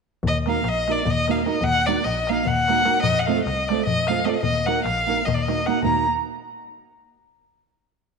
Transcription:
0.23 double bass D#2, darbuka dum
0.27 violin D#5
0.46 nylon-string guitar A#3 D#4 F#4 A#4, violin F5, darbuka tek
0.63 double bass A#1, darbuka tek
0.68 violin D#5
0.88 nylon-string guitar A#3 D#4 F#4 A#4, violin D5, darbuka tek
0.96 darbuka tek
1.06 double bass D#2, darbuka dum
1.10 violin D#5
1.28 nylon-string guitar A#3 D#4 F#4 A#4, violin F5, darbuka tek
1.46 nylon-string guitar A#3 D#4 F#4 A#4, violin D#5, darbuka tek
1.55 darbuka tek
1.61 double bass D#2, violin F#5, darbuka dum
1.86 nylon-string guitar A#3 D#4 F#4 A#4, violin D5, darbuka tek
2.04 double bass A#1, violin D#5, darbuka tek
2.27 nylon-string guitar A#3 D#4 F#4, violin F5, darbuka tek
2.31 nylon-string guitar A#4
2.37 darbuka tek
2.46 double bass D#2, violin F#5, darbuka dum
2.68 nylon-string guitar A#3 D#4 F#4 A#4, darbuka tek
2.85 nylon-string guitar A#3 D#4 F#4 A#4, darbuka tek
2.95 darbuka tek
3.02 double bass F2, violin D#5, darbuka dum
3.19 violin F#5
3.25 nylon-string guitar A3 C4 F4, violin F5, darbuka tek
3.30 nylon-string guitar A4
3.45 double bass C2, violin D#5, darbuka tek
3.68 nylon-string guitar A3 C4 F4, violin D5, darbuka tek
3.72 nylon-string guitar A4
3.86 double bass F2, violin D#5, darbuka dum
4.07 nylon-string guitar A3 C4 F4 A4, violin F5, darbuka tek
4.24 nylon-string guitar A3 C4 F4 A4, violin D#5, darbuka tek
4.29 violin D5
4.34 violin D#5, darbuka tek
4.43 double bass D#2, violin D#5, darbuka dum
4.55 darbuka tek
4.66 nylon-string guitar A#3 D#4 F#4 A#4, violin F#5, darbuka tek
4.84 double bass A#1, violin F5, darbuka tek
4.98 darbuka tek
5.07 nylon-string guitar A#3 D#4 F#4 A#4, darbuka tek
5.25 double bass D#2, violin D#5, darbuka dum
5.34 violin D5, darbuka tek
5.42 violin D#5
5.48 nylon-string guitar A#3 D#4 F#4 A#4, darbuka tek
5.66 nylon-string guitar A#3 D#4 F#4 A#4, violin F#5, darbuka tek
5.75 darbuka tek
5.82 double bass D#2, nylon-string guitar A#3 D#4 F#4 A#4, violin A#5, darbuka dum

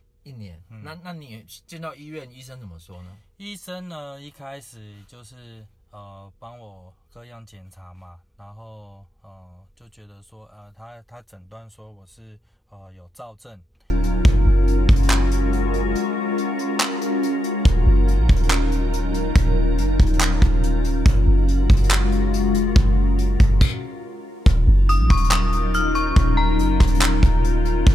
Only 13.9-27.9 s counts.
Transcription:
Already playing: 808-style bass D#1, ambient pad F#3 C#4 D#4 F4 A#4
14.04 closed hi-hat
14.25 808-style bass F#1, ambient pad G#3 C#4 F#4, kick, closed hi-hat
14.46 808-style bass F#1
14.68 closed hi-hat
14.89 808-style bass F#1, kick, closed hi-hat
14.96 closed hi-hat
15.03 closed hi-hat
15.10 clap
15.31 closed hi-hat
15.53 closed hi-hat
15.74 closed hi-hat
15.95 closed hi-hat
16.38 closed hi-hat
16.59 closed hi-hat
16.80 clap
17.02 closed hi-hat
17.23 closed hi-hat
17.44 closed hi-hat
17.65 808-style bass D#1, ambient pad F#3 D#4 A#4, kick, closed hi-hat
17.87 808-style bass F#1
18.08 closed hi-hat
18.19 808-style bass A#1
18.29 808-style bass D#1, kick, closed hi-hat
18.36 closed hi-hat
18.43 closed hi-hat
18.51 clap
18.72 closed hi-hat
18.93 closed hi-hat
19.14 closed hi-hat
19.36 808-style bass D#1, kick, closed hi-hat
19.78 808-style bass F#1, closed hi-hat
19.99 808-style bass D#1, kick, closed hi-hat
20.06 closed hi-hat
20.14 closed hi-hat
20.21 clap
20.42 808-style bass D#1, kick, closed hi-hat
20.63 closed hi-hat
20.84 closed hi-hat
21.06 808-style bass F#1, ambient pad G#3 F4 F#4, kick, closed hi-hat
21.27 808-style bass F#1
21.48 closed hi-hat
21.70 808-style bass F#1, kick, closed hi-hat
21.77 closed hi-hat
21.84 closed hi-hat
21.91 clap
22.12 closed hi-hat
22.34 closed hi-hat
22.54 808-style bass F1, closed hi-hat
22.76 808-style bass F#1, kick, closed hi-hat
23.19 closed hi-hat
23.40 808-style bass F#1, kick, closed hi-hat
23.61 kick, crash
24.46 808-style bass D#1, ambient pad F#3 C#4 D#4 F4 A#4, kick, closed hi-hat
24.68 808-style bass F#1
24.89 synth bell D#6, closed hi-hat
25.00 808-style bass A#1
25.10 808-style bass D#1, synth bell C#6, kick, closed hi-hat
25.17 closed hi-hat
25.24 closed hi-hat
25.31 synth bell D#6, clap
25.53 closed hi-hat
25.74 synth bell F6, closed hi-hat
25.95 synth bell C#6, closed hi-hat
26.16 808-style bass D#1, kick, closed hi-hat
26.37 synth bell A#5
26.59 808-style bass F#1, closed hi-hat
26.80 808-style bass D#1, kick, cross-stick, closed hi-hat
26.87 closed hi-hat
26.94 closed hi-hat
27.02 clap
27.23 808-style bass D#1, kick, closed hi-hat
27.44 closed hi-hat
27.65 closed hi-hat
27.87 808-style bass F#1, kick, closed hi-hat

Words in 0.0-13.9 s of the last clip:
一年。那那你进到医院，医生怎么说呢？医生呢，一开始就是。呃，帮我各样检查嘛，然后呃就觉得说，呃，他他诊断说我是呃有躁症，